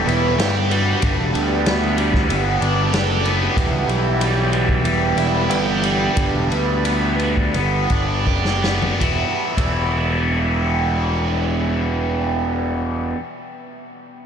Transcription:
0.00 1.02 E3 medium
0.00 0.70 G3 medium
0.00 0.38 G4 medium
0.06 0.39 E1 medium
0.06 0.35 E3 soft
0.06 0.35 G3 soft
0.06 0.35 B3 soft
0.06 1.02 E4 medium
0.06 0.51 B4 medium
0.06 ride medium
0.39 0.94 G1 medium
0.39 2.92 G4 medium
0.39 snare medium
0.39 ride medium
0.55 0.70 G4 medium
0.70 1.34 G3 medium
0.70 1.03 F#4 medium
0.70 ride medium
1.02 1.17 G1 medium
1.02 2.61 G2 medium
1.02 1.17 G4 medium
1.02 kick medium
1.02 ride medium
1.19 1.33 E1 medium
1.19 1.52 A4 medium
1.34 2.31 D2 medium
1.34 2.25 D3 soft
1.34 1.97 G3 medium
1.34 2.26 G3 soft
1.34 2.26 B3 medium
1.34 ride medium
1.48 1.66 G4 medium
1.66 2.29 B3 medium
1.66 1.83 F#4 medium
1.66 snare medium
1.66 ride medium
1.82 1.98 E4 medium
1.97 3.88 G3 medium
1.97 2.15 D4 medium
1.97 ride soft
2.14 2.44 E4 medium
2.14 kick medium
2.14 snare soft
2.29 2.57 G1 medium
2.29 3.24 B3 medium
2.29 ride medium
2.61 2.93 G1 medium
2.61 2.90 D3 soft
2.61 2.90 G3 soft
2.61 2.91 B3 soft
2.61 3.57 D4 medium
2.61 ride soft
2.93 3.48 F#1 medium
2.93 5.49 G4 medium
2.93 3.09 B4 medium
2.93 snare medium
2.93 ride medium
3.06 3.37 A4 medium
3.24 4.20 B3 medium
3.24 ride soft
3.40 3.70 G4 medium
3.54 3.71 E1 medium
3.54 5.17 E2 medium
3.54 6.12 E3 soft
3.54 6.12 G3 soft
3.54 6.13 B3 medium
3.54 kick medium
3.54 ride medium
3.72 3.86 C#2 medium
3.72 3.87 F#4 medium
3.87 4.86 B1 medium
3.87 4.51 E3 medium
3.87 4.49 G4 medium
3.87 ride soft
4.21 4.84 G3 medium
4.21 ride medium
4.52 6.16 E3 medium
4.52 ride soft
4.69 kick medium
4.84 5.12 E1 medium
4.84 5.83 G3 medium
4.84 ride medium
5.16 5.49 E1 medium
5.16 6.16 E4 medium
5.16 ride soft
5.48 6.07 G1 medium
5.48 8.26 G4 medium
5.48 5.65 B4 medium
5.48 ride medium
5.65 5.99 G4 medium
5.83 6.50 G3 medium
5.83 ride medium
6.00 6.35 G4 medium
6.16 6.32 G1 medium
6.16 7.90 G2 medium
6.16 7.15 D3 soft
6.16 7.15 G3 soft
6.16 7.16 B3 soft
6.16 kick medium
6.16 ride medium
6.33 6.48 E1 medium
6.33 6.50 A4 medium
6.50 7.56 D2 medium
6.50 7.20 G3 medium
6.50 7.16 B4 medium
6.50 ride soft
6.85 7.54 B3 medium
6.85 ride medium
7.20 9.00 G3 medium
7.20 ride soft
7.37 kick medium
7.54 7.85 G1 medium
7.54 8.61 B3 medium
7.54 ride medium
7.90 8.27 G1 medium
7.90 9.00 D4 medium
7.90 kick medium
7.90 ride soft
8.26 8.90 F#1 medium
8.26 9.00 G4 medium
8.26 kick soft
8.45 snare soft
8.62 9.00 B3 medium
8.62 snare medium
8.82 floor tom medium
8.99 9.22 E1 medium
8.99 9.55 E2 medium
8.99 9.56 B2 medium
8.99 9.57 E3 medium
8.99 9.57 G3 medium
8.99 9.58 B3 medium
8.99 kick medium
8.99 ride medium
9.03 9.59 E4 medium
9.55 13.13 E1 medium
9.55 13.14 E2 medium
9.55 13.16 B2 medium
9.55 13.16 E3 medium
9.55 13.17 G3 medium
9.55 13.18 B3 medium
9.55 kick medium
9.55 ride medium
9.59 13.19 E4 medium

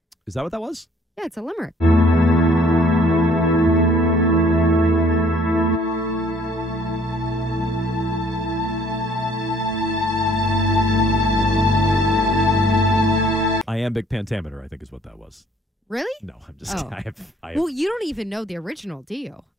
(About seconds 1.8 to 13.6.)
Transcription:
1.80 5.74 E2 medium
1.80 5.77 A3 medium
1.80 5.78 E4 medium
5.78 9.68 B1 medium
5.78 13.61 A3 medium
5.78 13.61 E4 medium
5.78 13.61 A5 medium
9.73 13.61 G1 medium

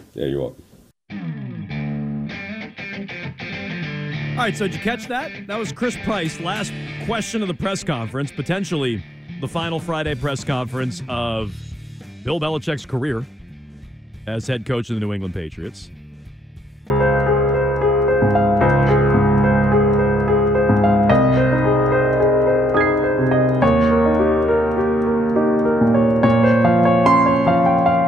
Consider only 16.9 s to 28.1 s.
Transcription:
16.90 18.59 C#2 medium
16.90 17.17 G#4 soft
16.90 17.00 C5 medium
16.90 18.35 F5 medium
17.00 17.45 C5 medium
17.26 17.71 G#4 medium
17.54 17.98 C5 soft
17.81 18.25 G#4 medium
18.08 18.52 C5 soft
18.22 18.88 G#2 soft
18.35 18.79 F5 medium
18.61 21.04 C#2 medium
18.61 19.06 C5 medium
18.89 19.33 G#4 medium
19.14 19.60 G#2 soft
19.44 19.88 C5 medium
19.72 20.16 G#4 medium
19.99 20.43 C5 soft
20.28 20.72 G#4 medium
20.55 20.99 C5 soft
20.69 21.10 G#2 medium
20.84 21.10 F5 medium
21.10 23.58 C2 medium
21.10 21.53 D#5 medium
21.37 21.80 C5 medium
21.52 22.17 D#4 soft
21.65 22.08 G#4 soft
21.92 22.36 C5 medium
22.20 22.64 G#4 soft
22.47 22.92 C5 soft
22.74 23.44 D#4 soft
22.74 23.21 G#4 soft
22.74 23.57 D#6 soft
22.74 23.59 G#6 soft
22.81 23.61 C7 soft
23.04 23.50 C5 soft
23.18 23.62 C3 soft
23.31 23.61 D#5 soft
23.62 26.21 D#2 medium
23.62 24.09 C#5 medium
23.91 24.38 A#4 soft
24.06 24.76 D#4 soft
24.19 24.67 G4 soft
24.48 24.96 A#4 soft
24.77 25.25 G4 soft
25.06 25.54 A#4 soft
25.36 26.07 D#4 soft
25.36 25.83 G4 soft
25.65 26.12 A#4 soft
25.81 26.22 A#2 soft
25.94 26.22 C#5 soft
26.23 28.08 A#2 medium
26.23 26.57 C#5 medium
26.43 26.78 C5 medium
26.64 27.32 F3 medium
26.64 26.99 F5 medium
26.85 27.19 C#5 medium
27.06 27.73 C#4 medium
27.06 27.40 C6 medium
27.26 27.60 C#5 medium
27.47 28.08 F3 medium
27.47 27.81 F5 medium
27.66 27.88 G5 soft
27.86 28.08 F5 medium

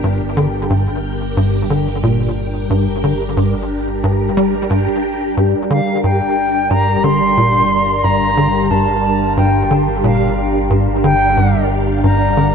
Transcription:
0.00 5.34 G1 medium
0.00 0.21 G2 medium
0.00 12.54 G3 medium
0.00 12.54 D4 medium
0.00 12.54 G4 medium
0.00 12.54 A#4 medium
0.00 7.00 G5 medium
0.37 0.47 D3 medium
0.70 0.88 G2 medium
1.37 1.63 G2 medium
1.70 1.88 D3 medium
2.03 2.30 A#2 medium
2.70 2.88 G2 medium
3.04 3.14 D3 medium
3.37 3.54 G2 medium
4.04 4.30 G2 medium
4.37 4.55 G3 medium
4.70 4.88 G2 medium
5.37 12.54 G1 medium
5.37 5.55 G2 medium
5.70 5.81 D3 medium
5.70 6.01 F5 medium
6.04 6.21 G2 medium
6.04 6.72 G5 loud
6.70 6.97 G2 medium
6.70 7.05 A#5 loud
6.98 12.54 F5 medium
7.04 7.21 D3 medium
7.04 8.06 C6 loud
7.38 7.63 A#2 medium
8.04 8.21 G2 medium
8.04 8.72 A#5 loud
8.37 8.48 D3 medium
8.71 8.88 G2 medium
8.71 9.37 A5 medium
9.37 9.63 G2 medium
9.37 9.74 G5 medium
9.71 9.88 D3 medium
10.04 10.30 A#2 medium
10.04 10.50 F5 medium
10.70 10.88 G2 medium
11.04 11.14 D3 medium
11.04 11.66 G5 loud
11.37 11.55 G2 medium
12.04 12.30 G2 medium
12.04 12.54 A#5 loud
12.37 12.54 D3 medium

